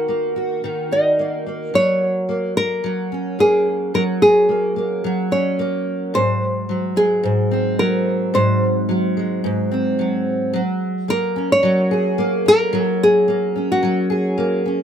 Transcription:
Already playing: D#3 D#4 F#4 A#4
0.08 A#3
0.36 F#4
0.64 D#3
0.91 D#4 D#5
1.19 A#3
1.46 A#3
1.74 F#3 C#5
2.29 A#3
2.57 A#3 A#4
2.84 F#3
3.12 C#4
3.39 A#3 G#4
3.94 F#3 A#4
4.22 G#4
4.49 A#3
4.76 A#3
5.04 F#3
5.31 C#4 C#5
5.59 A#3
6.14 G#2 C5
6.69 F#3
6.96 G#3 G#4
7.23 G#2
7.51 C4
7.79 F#3 A#4
8.34 G#2 C5
8.89 F#3
9.17 G#3
9.44 G#2
9.71 C4
9.99 F#3
10.53 F#3
11.08 A#3 A#4
11.36 C#4
11.52 C#5
11.63 F#3
11.91 G#4
12.18 A#3
12.46 C#4 A#4
12.73 F#3
13.03 G#4
13.28 A#3
13.56 C#4
13.72 F#4
13.83 F#3
14.10 G#4
14.38 A#3
14.66 C#4

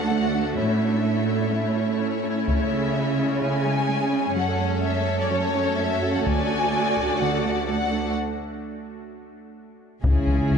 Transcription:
Already playing: D2 A3 D4 F#4 A4 F#5
0.11 A3
0.35 D4
0.58 A2 A3 C#4 E4 C#5 E5
1.53 A3
1.76 E4
2.00 E4
2.23 A4
2.47 C#3 G#3 G#4 C#5 E5, taiko
3.42 C#3 G#5
3.66 G#3
3.89 G#3
4.13 C#4
4.36 F#2 F#3 A3 C#4 F#4 A4 C#5 F#5
4.84 E5
5.20 D5
5.30 F#3 C#5
5.55 C#4
5.78 C#4 E5
6.02 F#4
6.15 F#5
6.25 D2 D3 D4 F#4 A4 D5 G#5, taiko
6.97 taiko
7.19 D3 F#5
7.46 A3
7.67 A3 F#5
7.93 D4
10.04 C#2 C#3 G#3 C#4 E4 G#4 E5, taiko
10.27 C#2 E3
10.51 C#2

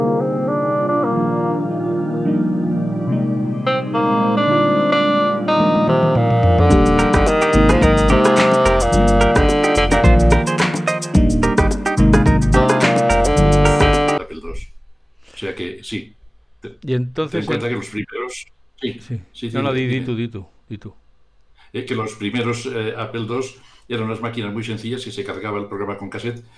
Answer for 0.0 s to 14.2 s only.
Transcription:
Already playing: A#3
0.01 A#2 D3 G3 A#3 D4 F4
0.06 F4
0.20 C4
0.48 D4
0.88 D4
1.03 A#3
1.13 D#3 F3 A#3
1.18 D#4
1.24 F4
1.71 D#4
1.86 F4
2.14 A#4
2.25 G3 A#3 D4 D#4
3.07 C3 G#3 A#3 C4 D#4
3.12 D#4
3.66 C4
3.94 A#3
4.37 D4
4.46 A#2 D3 G3 A#3 D4 F4
4.51 F4
4.92 D4
5.48 D#4
5.57 D#3 F3 A#3 D#4, high tom
5.62 F4
5.75 high tom
5.88 C3, mid tom
6.03 mid tom
6.15 A#2, mid tom
6.30 mid tom
6.43 floor tom
6.58 D3, floor tom
6.69 D#1 G3 A#3 D4 G4, kick, low conga, shaker
6.86 shaker
6.99 G4 A#4, shaker
7.14 G1 D3 D#4 G4, kick, cross-stick, shaker
7.26 D#3, high bongo, shaker
7.42 D#4 G4, shaker
7.53 G#1 C3 G#3 A#3 D#4, shaker
7.69 F3 F4 G#4, cross-stick, high bongo, low bongo, shaker
7.81 G#1 D#3 D#4 A#4, kick, low conga, shaker
7.97 shaker
8.08 C3 G#3 A#3 D#4 G4, high bongo, low bongo, shaker
8.25 F4 G#4, cross-stick, shaker
8.36 clap, high bongo, low conga, shaker
8.51 low bongo, shaker
8.65 F1 G4 A#4, shaker
8.80 A#2, shaker
8.91 G1 D3 G3 G#3 F4, low conga, shaker
9.00 A#3
9.08 shaker
9.21 G4 A#4, shaker
9.36 G1 D3 D#4 G4, kick, cross-stick, shaker
9.49 high bongo, shaker
9.64 D#4 G4, shaker
9.75 F1 D3, shaker
9.91 A#2 G4 A#4, high bongo, low bongo, shaker
10.03 A#1 D#3 F3 A#3 F4 C5, kick, low conga, shaker
10.20 shaker
10.30 D#3 F3 A#3 F4 G4 A#4, cross-stick, high bongo, low bongo, shaker
10.47 G#4 C5, shaker
10.59 cross-stick, clap, high bongo, low conga, shaker
10.74 low bongo, shaker
10.88 C5 D#5, shaker
11.02 shaker
11.14 D#1 G3 A#3 D4 D#4, kick, low conga, shaker
11.30 shaker
11.43 G4 A#4, shaker
11.58 G1 D#4 G4, kick, cross-stick, shaker
11.71 high bongo, shaker
11.86 D#4 G4, shaker
11.97 G#1 C3 G#3 A#3 D#4, shaker
12.14 F4 G#4, cross-stick, high bongo, low bongo, shaker
12.26 G#1 D#4 A#4, kick, low conga, shaker
12.42 shaker
12.53 C3 G#3 A#3 D4 D#4 G4, high bongo, low bongo, shaker
12.62 D#4
12.69 F4 G#4, cross-stick, shaker
12.81 A#2, clap, high bongo, low conga, shaker
12.96 low bongo, shaker
13.10 F1 G4 A#4, shaker
13.25 D3, shaker
13.36 G1 D3 G3 A#3 E4, low conga, shaker
13.45 F4
13.52 shaker
13.65 G4 A#4, open hi-hat, shaker
13.80 G1 D3 D#4 G4, kick, cross-stick, shaker
13.93 high bongo, shaker
14.08 D#4 G4, shaker

